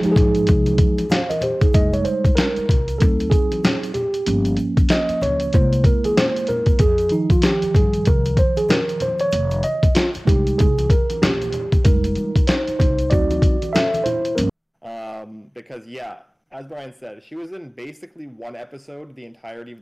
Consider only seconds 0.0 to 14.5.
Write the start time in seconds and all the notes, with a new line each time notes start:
0.02 F3 G#3 D#4 G4, muted upright bass stroke, closed hi-hat, shaker
0.12 G#4
0.16 G#2, kick, closed hi-hat, high conga, low conga, shaker
0.35 closed hi-hat, shaker
0.47 C2, kick, closed hi-hat, shaker
0.66 closed hi-hat, high conga, shaker
0.78 kick, closed hi-hat, shaker
0.98 closed hi-hat, high conga, shaker
1.10 C5 F5, snare, closed hi-hat, low conga, shaker
1.29 A#4 D#5, closed hi-hat, high conga, shaker
1.41 G4 C5, closed hi-hat, low conga, shaker
1.61 D#4 G#4, kick, closed hi-hat, shaker
1.73 F1 G3 G#3 D#4 D#5, kick, closed hi-hat, shaker
1.93 C#5, closed hi-hat, shaker
2.05 C5, closed hi-hat, shaker
2.25 kick, closed hi-hat, shaker
2.36 A#4, snare, closed hi-hat, shaker
2.56 muted upright bass stroke, closed hi-hat, shaker
2.69 C2, kick, closed hi-hat, high conga, low conga, shaker
2.88 closed hi-hat, shaker
2.99 D2 F#3 C4 D#4 A4, kick, closed hi-hat, shaker
3.20 closed hi-hat, shaker
3.30 G#4, kick, closed hi-hat, shaker
3.52 closed hi-hat, high conga, shaker
3.64 snare, closed hi-hat, low conga, shaker
3.83 closed hi-hat, shaker
3.94 G4, closed hi-hat, low conga, shaker
4.14 closed hi-hat, shaker
4.26 G1 F3 A#3 C#4, closed hi-hat, shaker
4.45 closed hi-hat, shaker
4.57 closed hi-hat, shaker
4.77 kick, closed hi-hat, shaker
4.89 D#5, snare, closed hi-hat, shaker
5.09 muted upright bass stroke, closed hi-hat, shaker
5.21 C#2 C#5, closed hi-hat, high conga, low conga, shaker
5.40 closed hi-hat, shaker
5.53 C2 G#3 A#3 E4 C5, kick, closed hi-hat, shaker
5.73 closed hi-hat, shaker
5.84 A#4, kick, closed hi-hat, shaker
6.04 G#4, closed hi-hat, high conga, shaker
6.17 C5, snare, closed hi-hat, low conga, shaker
6.36 closed hi-hat, shaker
6.47 A#4, closed hi-hat, low conga, shaker
6.66 kick, closed hi-hat, shaker
6.79 F2 G#4, kick, closed hi-hat, shaker
6.98 closed hi-hat, shaker
7.09 D#3 F3 D#4, closed hi-hat, shaker
7.30 F4, kick, closed hi-hat, shaker
7.42 G4, snare, closed hi-hat, shaker
7.62 muted upright bass stroke, closed hi-hat, shaker
7.75 G2 G#4, kick, closed hi-hat, high conga, low conga, shaker
7.93 closed hi-hat, shaker
8.05 C2 A#4, kick, closed hi-hat, shaker
8.25 closed hi-hat, shaker
8.37 C5, kick, closed hi-hat, shaker
8.57 G#4, closed hi-hat, high conga, shaker
8.69 A#4, snare, closed hi-hat, low conga, shaker
8.89 closed hi-hat, shaker
9.00 C5, closed hi-hat, low conga, shaker
9.19 C#5, closed hi-hat, shaker
9.31 F1, closed hi-hat, shaker
9.51 closed hi-hat, shaker
9.63 D#5, closed hi-hat, high conga, shaker
9.83 kick, closed hi-hat, shaker
9.95 F4, snare, closed hi-hat, shaker
10.14 muted upright bass stroke, closed hi-hat, shaker
10.25 C2 G3 G#3 D#4 G4, kick, closed hi-hat, high conga, low conga, shaker
10.47 closed hi-hat, shaker
10.59 C2 G#4, kick, closed hi-hat, shaker
10.78 closed hi-hat, high conga, shaker
10.90 A#4, kick, closed hi-hat, shaker
11.10 closed hi-hat, high conga, shaker
11.22 A#1 G4, snare, closed hi-hat, low conga, shaker
11.42 closed hi-hat, high conga, shaker
11.52 closed hi-hat, low conga, shaker
11.72 kick, closed hi-hat, shaker
11.84 F1 G3 G#3 D#4 A#4, kick, closed hi-hat, shaker
12.04 closed hi-hat, shaker
12.15 closed hi-hat, high conga, shaker
12.36 kick, closed hi-hat, shaker
12.47 D#4 C5, snare, closed hi-hat, shaker
12.68 muted upright bass stroke, closed hi-hat, shaker
12.79 C2 D#4 C5, kick, closed hi-hat, low conga, shaker
12.99 closed hi-hat, shaker
13.10 D2 F#3 C4 D#4 F#4 D5, kick, closed hi-hat, shaker
13.31 closed hi-hat, high conga, shaker
13.42 kick, closed hi-hat, shaker
13.62 closed hi-hat, high conga, shaker
13.73 A4 E5, snare, closed hi-hat, low conga, shaker
13.94 closed hi-hat, high conga, shaker
14.04 E4 C5, closed hi-hat, low conga, shaker
14.25 closed hi-hat, shaker
14.35 G1 F3 A#3 C#4 A#4, closed hi-hat, shaker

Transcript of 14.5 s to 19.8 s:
um, because yeah, as Brian said, she was in basically one episode the entirety of